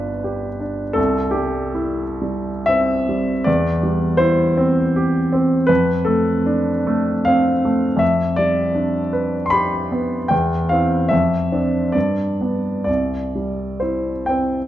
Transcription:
grand piano
Already playing: G1 G3 D4 F4 B4 D5
0.24 G4
0.60 D4
0.93 C2 A4
1.31 G3 G4
1.75 E4
2.22 G3
2.66 C4 E5
3.09 G3
3.44 E2 D5
3.83 G3
4.17 E4 C5
4.57 C4
4.96 G4
5.33 C4
5.67 F2 B4
6.05 A3 A4
6.46 D4
6.87 A3
7.25 C4 F5
7.65 A3
7.97 F2 E5
8.36 G3 D5
8.75 D4
9.13 B4
9.46 C6
9.50 G4 B5
9.92 B3
10.28 E2 G5
10.69 C4 E4 F5
11.09 F2 E5
11.52 C4 D4
11.92 G2 D5
12.41 B3 D4
12.84 C2 D5
13.35 G3
13.80 E4 C5
14.26 C4 G5

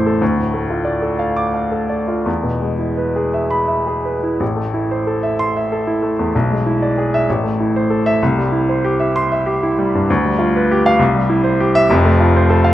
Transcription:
grand piano
Already playing: A1 E2 A3 E4 C5
0.06 A4
0.22 D2
0.37 A2
0.54 A3
0.70 F4
0.85 D5
1.02 A4
1.19 F5
1.36 D6
1.54 F5
1.71 A4
1.89 D5
2.08 F4
2.26 E2
2.43 B2
2.61 G#3
2.79 E4
2.97 B4
3.16 G#4
3.34 E5
3.51 B5
3.68 E5
3.87 G#4
4.05 B4
4.23 E4
4.40 A1
4.56 A3
4.74 E4
4.91 C5
5.07 A4
5.23 E5
5.39 C6
5.57 E5
5.72 A4
5.87 E4
6.02 A3
6.19 E2
6.35 B1
6.51 G#3
6.66 E4
6.82 D5
6.98 G#4
7.14 E5
7.30 A1
7.44 A3
7.60 E4
7.76 C5
7.90 A4
8.06 E5
8.23 C2
8.38 G3
8.52 E4
8.69 C5
8.85 G4
9.00 E5
9.16 C6
9.32 E5
9.46 G4
9.63 E4
9.79 G3
9.95 G2
10.10 D2
10.25 G3
10.39 F4
10.56 B4
10.71 G4
10.86 F5
10.99 C2
11.15 G3
11.29 E4
11.44 C5
11.60 G4
11.75 E5
11.90 F1 F2
12.05 A3
12.20 F4
12.36 C5
12.50 A4
12.64 F5

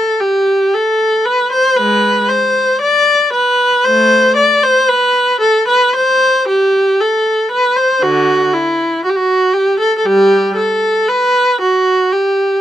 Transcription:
viola
Already playing: A4
0.20 G4
0.74 A4
1.25 B4
1.52 C5
1.76 G#3 B4
2.29 C5
2.81 D5
3.33 B4
3.84 A3 C5
4.37 D5
4.63 C5
4.89 B4
5.41 A4
5.68 B4
5.96 C5
6.48 G4
7.01 A4
7.52 B4
7.76 C5
8.02 D3 F#4
8.54 E4
9.04 F#4
9.10 G4
9.16 F#4
9.54 G4
9.80 A4
9.98 A4
10.05 G3 G4
10.56 A4
11.08 B4
11.61 F#4
12.12 G4

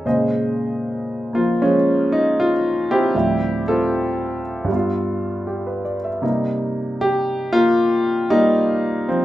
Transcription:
grand piano
0.05 A#2 C#3 G#3 C5 D#5
1.33 F3 A#3 F4
1.62 F3 G#3 C#4
2.12 D#4
2.40 F4
2.91 C4 E4 G4
3.14 D2 A2 F3 G3 C4 E5
3.68 C4 F4 A4
4.65 G2 G3
4.72 B3 F4
5.47 G4
5.67 B4
5.85 D5
6.04 E5
6.22 C3 G3 A#3 D#4
7.01 G4
7.53 A#3 F4
8.30 G3 A#3 D#4
9.08 F3 C4

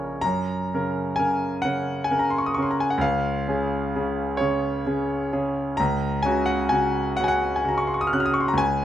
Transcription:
grand piano
Already playing: C#3 C#4 A#4 C#5
0.21 F#2 A#5
0.74 C#3 C#4 A#4
1.16 C#3 C#4 A#4 G#5
1.62 C#3 C#4 A#4 F#5
2.04 G#5
2.11 C#3 C#4 A#4
2.19 A#5
2.30 C6
2.38 C#6
2.46 D#6
2.54 C#3 C#4 C#6
2.59 A#4 C6
2.71 A#5
2.80 G#5
2.90 F#5
2.98 C#2 F5
3.48 C#3 C#4 G#4
3.95 C#3 C#4 G#4
4.37 C#3 C#4 G#4 C#5
4.86 C#3 C#4 G#4
5.33 C#3 C#4 G#4
5.77 C#2 A#5
6.23 C#3 C#4 F#4 G#5
6.46 F#5
6.69 C#3 C#4 F#4 G#5
7.17 C#3 C#4 F#4 F#5
7.24 G#5
7.28 F#5
7.56 G#5
7.65 C#3 C#4 F#4
7.69 A#5
7.78 C#6
7.87 C6
7.94 C#6
8.01 D#6
8.07 F6
8.13 C#3 C#4 F#4 F#6
8.20 F6
8.26 D#6
8.34 C#6
8.40 C6
8.48 A#5
8.53 C#2
8.58 G#5

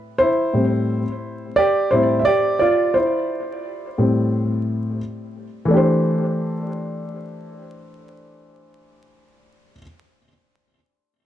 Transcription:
grand piano
Already playing: A2 G3 C4
0.18 E4 C5
0.53 A2 G3 C4
1.56 G4 D5
1.91 A2 G3 C4 E4 C5
2.19 E5
2.25 G4 D5
2.59 F4 D5
2.94 E4 C5
3.98 A2 G3 C4
5.65 E3 A3
5.71 D4 G4
5.77 C5

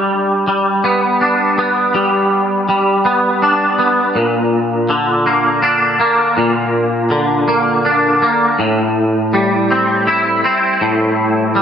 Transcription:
clean electric guitar
Already playing: G3 D4
0.47 G3
0.84 B3
1.21 D4
1.58 B3
1.94 G3
2.69 G3
3.05 B3
3.42 D4
3.78 B3
4.15 A#2
4.89 D3
5.26 A#3
5.62 D4
6.00 A#3
6.37 A#2
7.10 D3
7.48 A#3
7.85 D4
8.22 A#3
8.59 A2
9.33 G3
9.71 C4
10.07 E4
10.44 C4
10.81 A2
11.55 G3

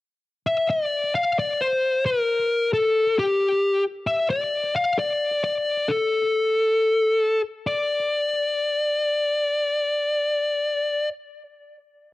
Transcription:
lead electric guitar
0.47 E5
0.70 D5
1.15 F5
1.39 D5
1.61 C5
2.05 A#4
2.73 A4
3.19 G4
4.07 E5
4.30 D5
4.76 F5
4.99 D5
5.44 D5
5.88 A4
7.67 D5

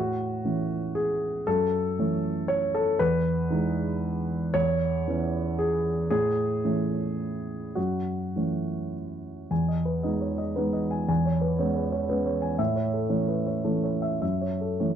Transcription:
grand piano
Already playing: A2 F#4
0.45 E3 A3 C#4
0.95 G#4
1.47 F#2 A4
1.99 E3 A3 C#4
2.48 C#5
2.75 A4
2.99 E2 B4
3.50 E3 G#3 D#4
4.54 E2 C#5
5.08 E3 B3 C#4
5.59 G#4
6.10 A2 G#4
6.64 E3 A3 C#4
7.75 F#2 F#4
8.36 E3 A3 C#4
9.51 E2 G#5
9.68 D#5
9.85 B4
10.03 G#3 B3 D#4 D#5
10.21 C#5
10.38 D#5
10.56 G#3 B3 D#4 B4
10.73 D#5
10.91 G#5
11.08 E2 G#5
11.25 C#5
11.41 B4
11.58 G#3 B3 C#4 C#5
11.76 B4
11.92 C#5
12.09 G#3 B3 C#4 B4
12.26 C#5
12.42 G#5
12.59 A2 E5
12.76 C#5
12.93 A4
13.09 E3 A3 C#4 C#5
13.28 B4
13.46 C#5
13.64 E3 A3 C#4 A4
13.83 C#5
14.02 E5
14.22 F#2 E5
14.42 C#5
14.61 A4
14.80 E3 A3 C#4 C#5

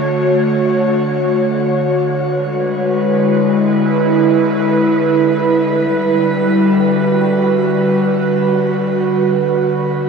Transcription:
analog synth pad
Already playing: D3 A3 F#4 C#5
2.17 B4
2.31 G#3
2.96 E4
5.65 G3
6.43 F#4
9.92 A3

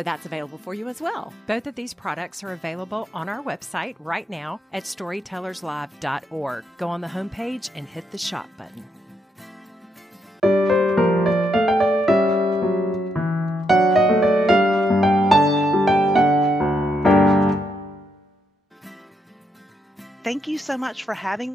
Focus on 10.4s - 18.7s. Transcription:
grand piano
10.43 G3 D4 D5
10.70 C5
10.97 F3 A#4
11.26 D5
11.54 A3 F5
11.68 G5
11.80 D5
12.08 G3 C#4 E5
12.62 F#3
13.16 E3
13.69 F#3 D4 F#5
13.96 D#5
14.09 A3
14.22 D5
14.49 G3 D4 F5
14.90 G2
15.03 G5
15.31 D3 D4 A5
15.73 G3
15.87 G5
16.15 D3 D4 F#5
16.60 D2
17.05 G2 D3 A#3 D4 G4 A#4 G5

